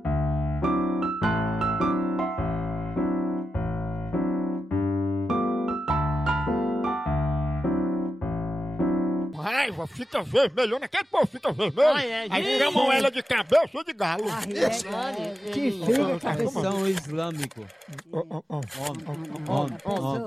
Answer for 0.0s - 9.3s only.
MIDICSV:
0, 0, Header, 1, 2, 480
1, 0, Start_track
1, 0, Tempo, 583658
1, 31, Time_signature, 4, 2, 24, 8
1, 7674, End_track
2, 0, Start_track
2, 0, Title_t, "Grand piano"
2, 0, Program_c, 0, 0
2, 39, Note_on_c, 0, 38, 77
2, 452, Note_off_c, 0, 38, 0
2, 509, Note_on_c, 0, 54, 54
2, 513, Note_on_c, 0, 60, 50
2, 515, Note_on_c, 0, 62, 53
2, 518, Note_on_c, 0, 64, 64
2, 528, Note_on_c, 0, 86, 90
2, 817, Note_off_c, 0, 86, 0
2, 841, Note_on_c, 0, 88, 82
2, 846, Note_off_c, 0, 54, 0
2, 848, Note_off_c, 0, 60, 0
2, 849, Note_off_c, 0, 62, 0
2, 850, Note_off_c, 0, 64, 0
2, 985, Note_off_c, 0, 88, 0
2, 1000, Note_on_c, 0, 45, 70
2, 1001, Note_on_c, 0, 33, 69
2, 1013, Note_on_c, 0, 90, 108
2, 1018, Note_on_c, 0, 81, 70
2, 1021, Note_on_c, 0, 84, 72
2, 1300, Note_off_c, 0, 90, 0
2, 1326, Note_on_c, 0, 88, 100
2, 1412, Note_off_c, 0, 33, 0
2, 1412, Note_off_c, 0, 45, 0
2, 1477, Note_on_c, 0, 54, 53
2, 1477, Note_on_c, 0, 60, 53
2, 1480, Note_on_c, 0, 62, 49
2, 1482, Note_off_c, 0, 88, 0
2, 1483, Note_on_c, 0, 64, 58
2, 1491, Note_on_c, 0, 86, 104
2, 1560, Note_off_c, 0, 86, 0
2, 1787, Note_off_c, 0, 84, 0
2, 1799, Note_on_c, 0, 84, 78
2, 1801, Note_on_c, 0, 78, 59
2, 1802, Note_on_c, 0, 76, 55
2, 1810, Note_off_c, 0, 54, 0
2, 1810, Note_off_c, 0, 60, 0
2, 1811, Note_off_c, 0, 62, 0
2, 1813, Note_off_c, 0, 64, 0
2, 1931, Note_off_c, 0, 81, 0
2, 1956, Note_on_c, 0, 33, 75
2, 2370, Note_off_c, 0, 33, 0
2, 2434, Note_on_c, 0, 54, 51
2, 2436, Note_on_c, 0, 60, 46
2, 2443, Note_on_c, 0, 62, 49
2, 2444, Note_on_c, 0, 64, 63
2, 2768, Note_off_c, 0, 54, 0
2, 2769, Note_off_c, 0, 60, 0
2, 2773, Note_off_c, 0, 62, 0
2, 2773, Note_off_c, 0, 64, 0
2, 2915, Note_on_c, 0, 33, 68
2, 3202, Note_off_c, 0, 84, 0
2, 3203, Note_off_c, 0, 76, 0
2, 3203, Note_off_c, 0, 78, 0
2, 3329, Note_off_c, 0, 33, 0
2, 3394, Note_on_c, 0, 54, 54
2, 3398, Note_on_c, 0, 60, 48
2, 3400, Note_on_c, 0, 62, 50
2, 3404, Note_on_c, 0, 64, 56
2, 3728, Note_off_c, 0, 54, 0
2, 3730, Note_off_c, 0, 60, 0
2, 3732, Note_off_c, 0, 62, 0
2, 3733, Note_off_c, 0, 64, 0
2, 3872, Note_on_c, 0, 43, 73
2, 4288, Note_off_c, 0, 43, 0
2, 4351, Note_on_c, 0, 55, 50
2, 4354, Note_on_c, 0, 59, 52
2, 4356, Note_on_c, 0, 57, 52
2, 4358, Note_on_c, 0, 86, 90
2, 4360, Note_on_c, 0, 65, 57
2, 4673, Note_on_c, 0, 88, 75
2, 4684, Note_off_c, 0, 86, 0
2, 4687, Note_off_c, 0, 55, 0
2, 4689, Note_off_c, 0, 59, 0
2, 4690, Note_off_c, 0, 57, 0
2, 4692, Note_off_c, 0, 65, 0
2, 4821, Note_off_c, 0, 88, 0
2, 4836, Note_on_c, 0, 38, 76
2, 4836, Note_on_c, 0, 88, 92
2, 4850, Note_on_c, 0, 81, 72
2, 4852, Note_on_c, 0, 83, 65
2, 5151, Note_off_c, 0, 81, 0
2, 5151, Note_on_c, 0, 89, 106
2, 5156, Note_off_c, 0, 83, 0
2, 5163, Note_off_c, 0, 88, 0
2, 5164, Note_on_c, 0, 81, 71
2, 5169, Note_on_c, 0, 83, 79
2, 5251, Note_off_c, 0, 38, 0
2, 5316, Note_on_c, 0, 55, 55
2, 5321, Note_on_c, 0, 57, 52
2, 5323, Note_on_c, 0, 65, 61
2, 5324, Note_on_c, 0, 59, 51
2, 5599, Note_off_c, 0, 89, 0
2, 5626, Note_on_c, 0, 86, 83
2, 5632, Note_off_c, 0, 81, 0
2, 5644, Note_on_c, 0, 78, 58
2, 5645, Note_on_c, 0, 81, 59
2, 5650, Note_off_c, 0, 55, 0
2, 5652, Note_off_c, 0, 57, 0
2, 5654, Note_off_c, 0, 59, 0
2, 5654, Note_off_c, 0, 65, 0
2, 5768, Note_off_c, 0, 83, 0
2, 5803, Note_on_c, 0, 38, 76
2, 6215, Note_off_c, 0, 38, 0
2, 6281, Note_on_c, 0, 60, 56
2, 6283, Note_on_c, 0, 54, 54
2, 6285, Note_on_c, 0, 62, 50
2, 6288, Note_on_c, 0, 64, 56
2, 6557, Note_off_c, 0, 86, 0
2, 6566, Note_off_c, 0, 78, 0
2, 6566, Note_off_c, 0, 81, 0
2, 6613, Note_off_c, 0, 60, 0
2, 6614, Note_off_c, 0, 54, 0
2, 6615, Note_off_c, 0, 62, 0
2, 6617, Note_off_c, 0, 64, 0
2, 6755, Note_on_c, 0, 33, 73
2, 7171, Note_off_c, 0, 33, 0
2, 7229, Note_on_c, 0, 54, 51
2, 7230, Note_on_c, 0, 60, 49
2, 7236, Note_on_c, 0, 62, 51
2, 7237, Note_on_c, 0, 64, 61
2, 7568, Note_off_c, 0, 54, 0
2, 7568, Note_off_c, 0, 60, 0
2, 7572, Note_off_c, 0, 62, 0
2, 7572, Note_off_c, 0, 64, 0
2, 7674, End_track
0, 0, End_of_file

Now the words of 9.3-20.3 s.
raiva, fica vermelhona. Aquele povo fica vermelho. Ai, é, aí chamam ela de cabeça de galo. Que filho São islâmico. Homem, homem,